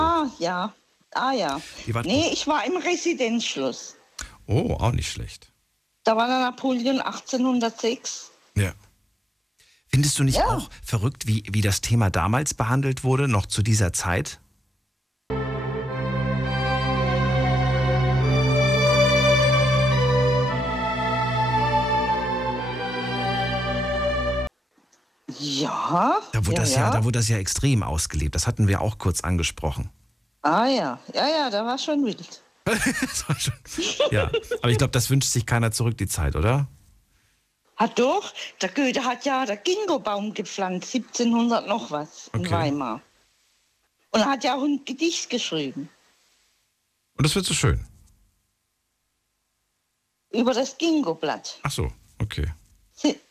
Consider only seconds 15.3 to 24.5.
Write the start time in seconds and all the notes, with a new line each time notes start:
Already playing: C2 C3 A4
15.91 C2 C3 C5
16.46 G4 G5
17.02 F#4 F#5
18.23 A4 D5 D6
18.83 B4
19.40 C5
19.94 B4 D5 B5
20.50 B1 B2 A4 E5 A5
21.57 D5
22.10 C5
22.63 G4 B4 G5
23.17 D5